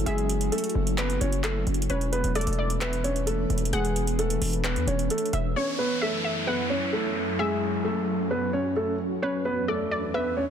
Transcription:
0.00 1.86 F#3 medium
0.00 1.86 C#4 medium
0.00 1.86 E4 medium
0.00 1.86 F#4 loud
0.06 0.50 F#1 loud
0.06 0.50 G#3 medium
0.06 0.50 G#4 loud
0.06 1.86 E5 loud
0.06 closed hi-hat medium
0.18 closed hi-hat soft
0.29 closed hi-hat medium
0.41 closed hi-hat medium
0.52 0.96 A3 medium
0.52 0.95 A4 medium
0.52 closed hi-hat medium
0.58 closed hi-hat medium
0.64 closed hi-hat medium
0.69 closed hi-hat soft
0.75 1.19 F#1 loud
0.87 closed hi-hat medium
0.98 1.17 B3 medium
0.98 1.16 B4 medium
0.98 clap loud
0.98 closed hi-hat medium
1.10 closed hi-hat medium
1.21 1.65 F#1 loud
1.21 1.40 C#4 medium
1.21 1.39 C#5 medium
1.21 closed hi-hat medium
1.32 closed hi-hat medium
1.44 1.63 A3 medium
1.44 1.62 A4 medium
1.44 clap medium
1.44 closed hi-hat medium
1.67 1.89 F#1 loud
1.67 closed hi-hat soft
1.74 closed hi-hat medium
1.82 closed hi-hat medium
1.90 2.23 E1 loud
1.90 5.52 E3 medium
1.90 5.52 B3 medium
1.90 2.08 C#4 medium
1.90 5.52 D4 medium
1.90 5.52 B4 loud
1.90 2.33 B4 medium
1.90 2.08 C#5 loud
1.90 closed hi-hat medium
2.01 closed hi-hat soft
2.12 2.31 B3 medium
2.12 2.31 B4 medium
2.12 closed hi-hat loud
2.24 2.46 E1 loud
2.24 closed hi-hat medium
2.35 2.79 A3 medium
2.35 2.78 A4 medium
2.35 2.57 D5 medium
2.35 closed hi-hat medium
2.41 closed hi-hat medium
2.47 3.46 E1 loud
2.47 closed hi-hat medium
2.53 closed hi-hat soft
2.59 2.80 D5 medium
2.70 closed hi-hat medium
2.81 3.00 B3 medium
2.81 3.00 B4 medium
2.81 3.24 E5 medium
2.81 clap loud
2.81 closed hi-hat loud
2.93 closed hi-hat medium
3.04 3.23 C#4 medium
3.04 3.22 C#5 medium
3.04 closed hi-hat medium
3.16 closed hi-hat soft
3.27 3.70 A3 medium
3.27 3.70 A4 medium
3.27 closed hi-hat medium
3.50 3.72 E1 loud
3.50 closed hi-hat soft
3.58 closed hi-hat medium
3.65 closed hi-hat medium
3.73 4.39 E1 loud
3.73 4.16 G#3 medium
3.73 4.16 G#4 loud
3.73 5.29 F#5 loud
3.73 closed hi-hat medium
3.85 closed hi-hat soft
3.96 closed hi-hat medium
4.07 closed hi-hat medium
4.19 4.62 A3 medium
4.19 4.62 A4 medium
4.19 closed hi-hat medium
4.30 closed hi-hat medium
4.41 4.77 E1 loud
4.41 open hi-hat medium
4.53 closed hi-hat medium
4.64 4.83 B3 medium
4.64 4.83 B4 medium
4.64 clap loud
4.64 closed hi-hat medium
4.76 4.87 E2 loud
4.76 closed hi-hat medium
4.87 5.09 E1 loud
4.87 5.06 C#4 medium
4.87 5.06 C#5 medium
4.87 closed hi-hat medium
4.99 closed hi-hat soft
5.10 5.29 A3 medium
5.10 5.29 A4 medium
5.10 closed hi-hat medium
5.18 closed hi-hat medium
5.26 closed hi-hat soft
5.33 5.55 E1 loud
5.33 5.55 E5 medium
5.33 closed hi-hat medium
5.56 9.19 F#2 medium
5.56 9.19 F#3 medium
5.56 10.50 C#4 medium
5.56 5.75 C#4 medium
5.56 7.37 E4 medium
5.56 5.99 C#5 loud
5.56 5.74 C#5 medium
5.56 downlifter medium
5.79 5.98 B3 medium
5.79 5.97 B4 medium
6.01 6.46 A3 medium
6.01 6.45 A4 medium
6.01 6.23 E5 medium
6.24 6.46 E5 medium
6.47 6.66 B3 medium
6.47 6.66 B4 medium
6.47 6.91 F#5 medium
6.70 6.89 C#4 medium
6.70 6.88 C#5 medium
6.93 7.37 A3 medium
6.93 7.36 A4 medium
7.39 7.83 G#3 medium
7.39 9.21 F#4 medium
7.39 7.82 G#4 loud
7.39 9.18 E5 loud
7.84 8.28 A3 medium
7.84 8.28 A4 medium
8.31 8.50 B3 medium
8.31 8.49 B4 medium
8.53 8.72 C#4 medium
8.53 8.72 C#5 medium
8.76 8.95 A3 medium
8.76 8.95 A4 medium
9.22 10.50 E2 medium
9.22 10.50 E3 medium
9.22 9.41 C#4 medium
9.22 10.50 D4 medium
9.22 9.66 B4 medium
9.22 9.41 C#5 medium
9.22 riser medium
9.45 9.64 B3 medium
9.45 9.64 B4 medium
9.68 10.12 A3 medium
9.68 10.11 A4 medium
9.68 9.90 D5 medium
9.91 10.13 D5 medium
10.14 10.33 B3 medium
10.14 10.32 B4 medium
10.14 10.50 E5 medium
10.37 10.50 C#4 medium
10.37 10.50 C#5 medium

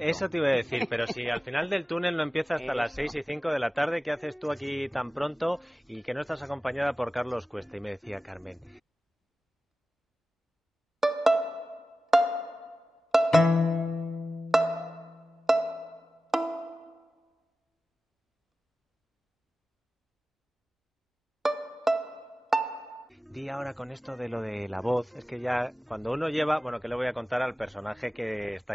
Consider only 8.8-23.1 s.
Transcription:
8.80 9.70 B4 medium
11.03 11.24 D5 medium
11.26 11.78 E5 medium
11.78 12.08 D5 medium
12.13 12.69 F5 medium
12.69 13.10 E5 medium
13.14 13.33 E5 medium
13.33 16.29 E3 soft
13.33 14.50 E5 medium
14.54 14.76 E5 medium
14.76 15.46 F5 medium
15.49 16.29 E5 medium
16.34 17.46 E4 medium
17.46 17.73 D#4 medium
17.73 18.51 D4 medium
21.45 21.84 D5 medium
21.87 22.49 E5 medium
22.53 23.09 A5 medium

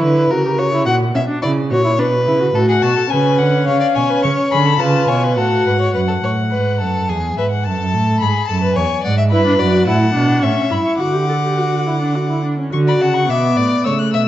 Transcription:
0.00 0.30 D3 medium
0.00 0.33 E4 medium
0.00 0.32 B4 medium
0.31 0.88 C#3 medium
0.31 0.44 F#4 medium
0.31 0.60 A#4 medium
0.45 0.51 G4 medium
0.58 0.64 F#4 medium
0.58 0.85 C#5 medium
0.73 0.86 E4 medium
0.86 1.14 A#2 medium
0.86 0.94 F#4 medium
0.86 0.94 F#5 medium
1.14 1.23 B2 medium
1.14 1.20 C#4 medium
1.14 1.23 E5 medium
1.28 1.42 D4 medium
1.42 1.73 C#3 medium
1.42 1.51 E4 medium
1.42 1.50 D5 medium
1.71 2.01 A#2 medium
1.71 1.84 F#4 medium
1.71 2.01 C#5 medium
1.84 1.90 E4 medium
1.98 2.29 B2 medium
1.98 2.06 D4 medium
1.98 2.57 B4 medium
2.27 2.54 C#3 medium
2.27 2.40 E4 medium
2.40 2.46 F#4 medium
2.54 2.82 A2 medium
2.54 3.10 F#4 medium
2.54 2.68 A4 medium
2.69 2.74 G#4 medium
2.69 2.84 F#5 medium
2.82 2.90 B2 medium
2.82 2.96 F#4 medium
2.82 3.12 A5 medium
2.96 3.02 A4 medium
3.09 3.41 C#3 medium
3.09 4.77 C#4 medium
3.09 3.66 B4 medium
3.09 3.40 G#5 medium
3.39 3.67 D3 medium
3.39 3.67 F#5 medium
3.66 3.76 C#3 medium
3.66 3.80 C#5 medium
3.66 3.97 F5 medium
3.80 3.86 D5 medium
3.95 4.05 B2 medium
3.95 4.11 C#5 medium
3.95 4.23 G#5 medium
4.10 4.25 B4 medium
4.23 4.32 C#3 medium
4.23 4.53 C#5 medium
4.23 4.31 C#6 medium
4.52 4.80 D3 medium
4.52 4.67 G#4 medium
4.52 4.81 B5 medium
4.66 4.82 A4 medium
4.80 5.09 C#3 medium
4.80 5.36 F4 medium
4.80 5.10 B4 medium
4.80 5.09 A5 medium
5.08 5.39 B2 medium
5.08 5.25 C#5 medium
5.08 5.36 G#5 medium
5.23 5.39 B4 medium
5.37 5.66 A2 medium
5.37 5.94 F#4 medium
5.37 5.66 A4 medium
5.37 5.93 F#5 medium
5.66 5.94 G#2 medium
5.66 5.72 B4 medium
5.79 5.94 C#5 medium
5.94 6.22 F#2 medium
5.94 6.00 B4 medium
5.94 7.05 F#5 medium
6.08 6.14 A4 medium
6.23 6.54 A2 medium
6.23 6.31 C#5 medium
6.51 6.82 G#2 medium
6.51 6.80 B4 medium
6.80 7.10 F#2 medium
6.80 7.11 A4 medium
7.09 7.37 E2 medium
7.09 7.37 G#4 medium
7.09 7.17 G#5 medium
7.37 7.67 G#2 medium
7.37 7.46 B4 medium
7.37 7.49 E5 medium
7.50 7.66 F#5 medium
7.64 7.79 F#2 medium
7.64 8.23 A4 medium
7.64 8.20 A5 medium
7.80 7.95 F#2 medium
7.94 8.22 A2 medium
8.20 8.30 G#2 medium
8.20 8.50 G#4 medium
8.20 8.47 B5 medium
8.48 8.76 F#2 medium
8.48 8.62 A4 medium
8.48 8.75 A5 medium
8.62 8.77 B4 medium
8.76 8.85 E2 medium
8.76 9.02 C#5 medium
8.76 9.03 G#5 medium
9.03 9.34 G#2 medium
9.03 9.17 D5 medium
9.03 9.13 F#5 medium
9.18 9.23 E5 medium
9.31 9.59 G2 medium
9.31 9.45 E4 medium
9.31 9.61 B4 medium
9.31 9.86 B5 medium
9.46 9.59 D4 medium
9.59 9.86 F#2 medium
9.59 9.89 F#4 medium
9.59 9.87 D5 medium
9.86 10.14 A2 medium
9.86 10.14 E4 medium
9.86 10.44 F#5 medium
9.86 10.41 A5 medium
10.15 10.42 B2 medium
10.15 10.44 D4 medium
10.42 10.50 A2 medium
10.42 10.72 C#4 medium
10.42 10.99 E5 medium
10.42 10.70 C#6 medium
10.70 10.79 G2 medium
10.70 11.01 E4 medium
10.70 10.77 B5 medium
10.84 10.98 C#6 medium
10.99 12.40 D3 medium
10.99 11.15 F#4 medium
10.99 12.41 F#5 medium
10.99 12.40 D6 medium
11.14 11.28 G4 medium
11.29 11.35 A4 medium
11.43 11.59 G4 medium
11.58 11.88 F#4 medium
11.86 12.01 E4 medium
12.01 12.17 D4 medium
12.15 12.29 F#4 soft
12.30 12.44 E4 medium
12.45 12.59 D4 soft
12.59 12.73 C#4 medium
12.72 12.98 D3 medium
12.72 13.26 F#4 medium
12.72 12.78 C#6 medium
12.87 13.03 D5 medium
12.87 12.93 B5 medium
13.00 13.30 C#3 medium
13.00 13.31 F#5 medium
13.00 13.16 A5 medium
13.14 13.30 C#6 medium
13.29 13.56 B2 medium
13.29 13.87 B3 medium
13.29 13.58 E5 medium
13.29 13.86 D6 medium
13.57 13.65 A2 medium
13.57 13.85 D5 medium
13.84 14.15 C#3 medium
13.84 14.27 A3 medium
13.84 13.94 C#5 medium
13.84 14.01 E6 medium
13.99 14.13 F#6 medium
14.13 14.27 B2 medium
14.13 14.22 E5 medium
14.13 14.27 E6 medium

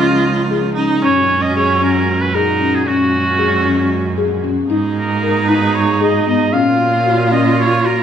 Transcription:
0.00 1.06 C#2 medium
0.00 1.01 C#3 medium
0.00 1.00 F3 medium
0.00 0.37 C#4 medium
0.00 1.01 D#4 medium
0.00 0.74 F4 loud
0.00 0.50 D#5 medium
0.51 0.70 G#4 medium
0.75 0.96 C#4 medium
0.75 1.04 D#4 loud
1.01 2.86 F#2 medium
1.01 4.65 A#2 medium
1.01 2.84 G#3 medium
1.01 2.37 C#4 medium
1.01 1.42 C#4 medium
1.01 4.65 F#4 medium
1.01 1.43 C#5 loud
1.42 1.55 D#5 loud
1.56 1.75 G#4 medium
1.56 1.80 C#5 loud
1.82 2.20 C#4 medium
1.82 2.23 A#4 medium
2.21 2.36 B4 medium
2.35 2.87 D#4 medium
2.35 2.54 G#4 medium
2.35 2.76 A#4 loud
2.61 2.80 C#4 medium
2.75 2.89 G#4 medium
2.86 4.66 F#2 medium
2.86 4.68 G#3 medium
2.86 3.25 C#4 medium
2.86 4.40 C#4 medium
2.86 4.18 F#4 loud
3.39 3.58 G#4 medium
3.65 4.04 C#4 medium
4.18 4.37 G#4 medium
4.44 4.63 C#4 medium
4.69 6.55 G#2 medium
4.69 6.51 B2 medium
4.69 6.51 A#3 medium
4.69 6.55 D#4 medium
4.69 5.08 D#4 medium
4.69 6.51 G#4 medium
4.96 5.50 A#4 medium
5.23 5.42 A#4 medium
5.48 5.87 D#4 medium
5.48 5.76 B4 medium
5.74 6.00 C#5 medium
6.01 6.20 G#4 medium
6.01 6.25 D#5 medium
6.27 6.46 B3 medium
6.27 6.54 D#5 loud
6.52 8.02 A#2 medium
6.52 8.02 F#3 medium
6.52 8.02 A#3 medium
6.52 6.91 C#4 loud
6.52 8.02 F4 medium
6.52 8.02 F4 loud
6.52 7.31 F5 loud
7.05 7.24 F#4 medium
7.31 7.69 C#4 medium
7.31 7.56 D#5 medium
7.59 7.87 C#5 medium
7.84 8.02 F#4 medium
7.84 8.02 A#4 medium

